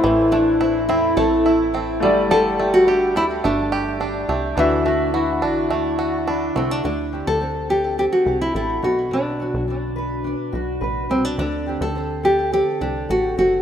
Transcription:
X:1
M:4/4
L:1/16
Q:1/4=106
K:Dmix
V:1 name="Nylon-string guitar"
E2 D4 E2 A6 z2 | A3 F3 E2 D8 | E12 z2 C D | D3 A3 G2 G F2 E E2 F2 |
D4 z8 z2 C D | D3 A3 G2 G2 D2 F2 F2 |]
V:2 name="Steel-string acoustic guitar"
[A,,CE]2 E2 C2 E2 C2 E2 C2 G,2 | G,2 G2 D2 G2 D2 G2 D2 G2 | D,2 F2 E2 F2 E2 F2 E2 F2 | D,2 G2 C2 A2 C2 G2 A2 B,,2 |
B,,2 F2 D2 B2 D2 F2 B2 D2 | D,2 G2 C2 A2 C2 G2 A2 C2 |]
V:3 name="Upright piano"
[A,Ec]12- [A,Ec]2 [G,A,d]2- | [G,A,d]12- [G,A,d]2 z2 | [DFe]16 | z16 |
z16 | z16 |]
V:4 name="Five-string banjo"
[E,A,CE]2 A,2 E2 C2 A,2 E2 C2 D,2 | D,2 A,2 G2 D2 A,2 G2 D2 A,2 | E,2 A,2 F2 D2 A,2 F2 D2 A,2 | z16 |
z16 | z16 |]
V:5 name="Analog synth bass" clef=bass
A,,,6 E,,2 A,,,6 G,,,2- | G,,,6 D,,2 G,,,6 C,,2 | D,,6 A,,,2 D,,6 C,,2 | D,,3 D,,6 z C,,2 A,,,2 B,,,2- |
B,,,3 B,,,6 z B,,,2 A,,,2 C,,2 | D,,3 D,,6 z C,,2 A,,,2 F,,,2 |]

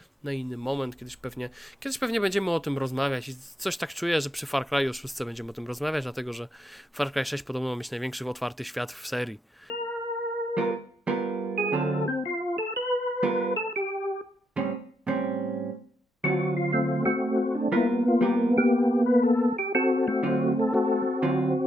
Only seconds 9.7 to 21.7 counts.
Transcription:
X:1
M:4/4
L:1/8
Q:"Swing" 1/4=120
K:G
V:1 name="Tonewheel organ"
_B4 z3 ^G | A C ^E A B3 A | G2 z6 | z2 F ^E E F2 D |
E =F G G2 B A G | A F2 A A2 z2 |]
V:2 name="Tonewheel organ"
z8 | z8 | z8 | z4 [A,C] [A,C]3 |
[^A,B,]3 [A,B,]4 z | [CF] [A,C]3 [CF]4 |]
V:3 name="Hollow-body jazz guitar"
z3 [G,B,=F^A] z [G,B,FA]3 | [D,F,C^E] z4 z [G,B,=F^A] z | z3 [A,,G,^B,^C] z [A,,G,B,C]3 | z2 [D,F,C^E]3 z3 |
[G,B,=F^A] z [G,B,FA] z4 z | z2 [D,F,C^E] z3 [D,F,CE] z |]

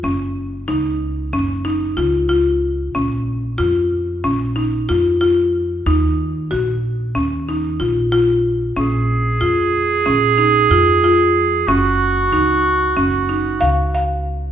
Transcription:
X:1
M:9/8
L:1/8
Q:3/8=62
K:Bbm
V:1 name="Clarinet"
z8 z | z8 z | z8 z | A8- A |
G8 z |]
V:2 name="Marimba"
D2 E2 D E F F2 | D2 F2 D E F F2 | E2 G2 D E F F2 | D2 F2 D E F F2 |
D2 E2 D E f f2 |]
V:3 name="Upright bass" clef=bass
G,,,2 D,,2 G,,,2 D,,3 | B,,,2 F,,2 B,,,2 F,,3 | E,,2 B,,,2 E,,2 B,,,3 | B,,,2 F,,2 B,,,2 F,,3 |
G,,,2 D,,2 G,,,2 D,,3 |]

